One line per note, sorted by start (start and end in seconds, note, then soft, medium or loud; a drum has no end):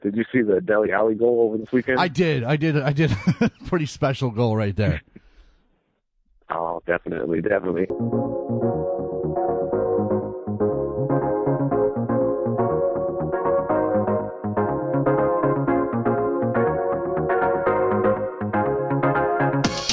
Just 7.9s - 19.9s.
7.99 8.08 A#2 loud
8.12 8.20 A#2 loud
8.12 8.58 C#4 medium
8.12 8.59 F4 medium
8.12 8.59 G#4 medium
8.12 8.59 C5 medium
8.24 8.33 A#1 medium
8.49 8.57 A#2 medium
8.61 8.70 A#2 medium
8.61 9.33 F4 medium
8.61 9.33 F#4 medium
8.61 9.33 A#4 medium
8.61 9.34 C#5 medium
8.74 8.82 D#2 medium
8.98 9.07 D#1 loud
9.11 9.19 D#1 medium
9.23 9.32 D#2 loud
9.36 9.45 F4 medium
9.36 9.45 F#4 medium
9.36 9.45 A#4 medium
9.36 9.45 C#5 medium
9.47 9.57 D#1 medium
9.47 9.62 F4 medium
9.47 9.62 F#4 medium
9.47 9.62 A#4 medium
9.47 9.63 C#5 medium
9.61 9.69 D#1 medium
9.72 9.85 G#1 loud
9.72 10.07 D#4 medium
9.72 10.07 F#4 medium
9.72 10.07 A#4 medium
9.72 10.08 C5 loud
9.86 9.95 G#2 soft
9.98 10.06 G#2 loud
10.10 10.18 G#2 loud
10.10 10.19 D#4 medium
10.10 10.19 F#4 medium
10.10 10.19 A#4 medium
10.10 10.19 C5 medium
10.22 10.31 G#1 medium
10.47 10.56 G#2 medium
10.60 10.68 G#2 medium
10.60 11.06 D#4 medium
10.60 11.07 F4 medium
10.60 11.07 G#4 medium
10.60 11.07 C5 medium
10.72 10.98 C#2 medium
10.96 11.05 C#3 loud
11.09 11.18 C#3 medium
11.09 11.18 D#4 medium
11.09 11.18 F4 medium
11.09 11.18 G#4 medium
11.09 11.18 C5 loud
11.21 11.30 C#2 medium
11.21 11.43 D#4 medium
11.21 11.44 F4 medium
11.21 11.44 G#4 medium
11.21 11.44 C5 medium
11.46 11.55 C#3 medium
11.46 11.55 D#4 medium
11.46 11.56 F4 medium
11.46 11.56 G#4 medium
11.46 11.56 C5 medium
11.59 11.67 C#3 loud
11.71 11.88 A#1 loud
11.71 11.86 C#4 medium
11.71 11.86 F4 medium
11.71 11.86 G#4 medium
11.71 11.86 C5 loud
11.96 12.04 A#2 medium
12.09 12.17 A#2 medium
12.09 12.55 C#4 medium
12.09 12.55 F4 medium
12.09 12.56 G#4 medium
12.09 12.56 C5 medium
12.21 12.29 A#1 medium
12.45 12.54 A#2 medium
12.58 12.66 A#2 medium
12.58 13.29 F4 medium
12.58 13.30 F#4 medium
12.58 13.30 A#4 medium
12.58 13.30 C#5 medium
12.70 12.79 D#2 medium
12.95 13.04 D#1 loud
13.08 13.16 D#1 medium
13.20 13.28 D#2 loud
13.32 13.42 F4 medium
13.32 13.42 F#4 medium
13.32 13.42 A#4 medium
13.32 13.42 C#5 medium
13.44 13.53 D#1 medium
13.44 13.59 F4 medium
13.44 13.59 F#4 medium
13.44 13.59 A#4 medium
13.44 13.59 C#5 medium
13.58 13.66 D#1 medium
13.69 13.82 G#1 medium
13.69 14.04 D#4 loud
13.69 14.04 F#4 medium
13.69 14.04 A#4 medium
13.69 14.04 C5 loud
13.83 13.92 G#2 soft
13.94 14.03 G#2 loud
14.07 14.15 G#2 loud
14.07 14.15 D#4 medium
14.07 14.16 F#4 medium
14.07 14.16 A#4 medium
14.07 14.16 C5 medium
14.19 14.28 G#1 medium
14.44 14.52 G#2 medium
14.56 14.65 G#2 medium
14.56 15.03 D#4 medium
14.56 15.03 F4 medium
14.56 15.03 G#4 medium
14.56 15.04 C5 medium
14.69 14.77 C#2 medium
14.82 14.91 C#3 soft
14.93 15.02 C#3 loud
15.06 15.14 C#3 medium
15.06 15.15 D#4 loud
15.06 15.15 F4 medium
15.06 15.15 G#4 medium
15.06 15.15 C5 loud
15.18 15.27 C#2 loud
15.18 15.40 D#4 medium
15.18 15.40 F4 medium
15.18 15.40 G#4 medium
15.18 15.40 C5 medium
15.43 15.52 C#3 medium
15.43 15.52 D#4 medium
15.43 15.52 F4 medium
15.43 15.52 G#4 medium
15.43 15.52 C5 medium
15.56 15.64 C#3 medium
15.67 15.85 A#1 medium
15.67 15.82 C#4 medium
15.67 15.82 F4 medium
15.67 15.82 G#4 medium
15.67 15.82 C5 loud
15.93 16.01 A#2 loud
16.05 16.13 A#2 loud
16.05 16.52 C#4 medium
16.05 16.52 F4 medium
16.05 16.52 G#4 medium
16.05 16.52 C5 medium
16.17 16.26 A#1 medium
16.42 16.51 A#2 medium
16.54 16.63 A#2 medium
16.54 17.26 F4 medium
16.54 17.26 F#4 medium
16.54 17.27 A#4 medium
16.54 17.27 C#5 medium
16.67 16.76 D#2 medium
16.92 17.00 D#1 loud
17.05 17.13 D#1 medium
17.17 17.25 D#2 loud
17.29 17.38 F4 medium
17.29 17.38 F#4 medium
17.29 17.39 A#4 medium
17.29 17.39 C#5 medium
17.41 17.50 D#1 medium
17.41 17.56 F4 medium
17.41 17.56 F#4 medium
17.41 17.56 A#4 medium
17.41 17.56 C#5 medium
17.54 17.62 D#1 medium
17.66 17.79 G#1 medium
17.66 18.01 D#4 loud
17.66 18.01 F#4 medium
17.66 18.01 A#4 medium
17.66 18.01 C5 loud
17.79 17.89 G#2 soft
17.91 18.00 G#2 loud
18.04 18.12 G#2 loud
18.04 18.12 D#4 medium
18.04 18.12 F#4 medium
18.04 18.12 A#4 medium
18.04 18.13 C5 medium
18.16 18.25 G#1 medium
18.41 18.49 G#2 medium
18.53 18.62 G#2 medium
18.53 19.00 D#4 medium
18.53 19.00 F4 medium
18.53 19.00 G#4 medium
18.53 19.00 C5 medium
18.65 18.74 C#2 medium
18.78 18.88 C#3 soft
18.90 18.99 C#3 medium
19.03 19.11 C#3 medium
19.03 19.11 D#4 loud
19.03 19.11 F4 medium
19.03 19.12 G#4 medium
19.03 19.12 C5 loud
19.14 19.24 C#2 medium
19.14 19.37 D#4 medium
19.14 19.37 F4 medium
19.14 19.37 G#4 medium
19.14 19.37 C5 medium
19.39 19.48 C#3 medium
19.39 19.49 D#4 medium
19.39 19.49 F4 medium
19.39 19.49 G#4 medium
19.39 19.49 C5 medium
19.53 19.61 C#3 medium
19.64 19.81 A#1 loud
19.64 19.79 F4 loud
19.64 19.79 G#4 medium
19.64 19.79 C5 medium
19.64 19.79 C#5 loud
19.64 kick loud
19.64 closed hi-hat medium
19.64 crash loud
19.64 cabasa soft
19.78 closed hi-hat soft